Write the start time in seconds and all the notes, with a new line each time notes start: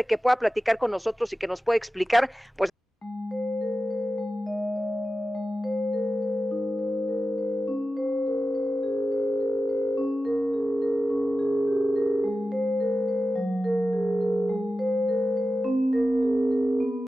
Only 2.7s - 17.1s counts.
3.02 G#3
3.31 C5
3.61 A#4
3.91 C5
4.18 G#3
4.46 D#5
4.76 C#5
5.05 D#5
5.35 G#3
5.64 C5
5.93 A#4
6.22 C5
6.51 D#4
6.79 C5
7.09 A#4
7.38 C5
7.68 C#4
7.97 C5
8.27 A#4
8.55 C5
8.83 G#4
9.12 C5
9.40 A#4
9.69 C5
9.97 C#4
10.25 A#4
10.54 G#4
10.82 A#4
11.10 C#4
11.39 G#4
11.67 G4
11.96 A#4
12.24 G#3
12.52 C5
12.80 A#4
13.08 C5
13.35 F#3
13.64 A#4
13.93 G#4
14.21 A#4
14.49 G#3
14.79 C5
15.08 A#4
15.37 C5
15.64 C4
15.93 A#4
16.22 G#4
16.51 A#4
16.80 B3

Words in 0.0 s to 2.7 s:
que pueda platicar con nosotros y que nos pueda explicar pues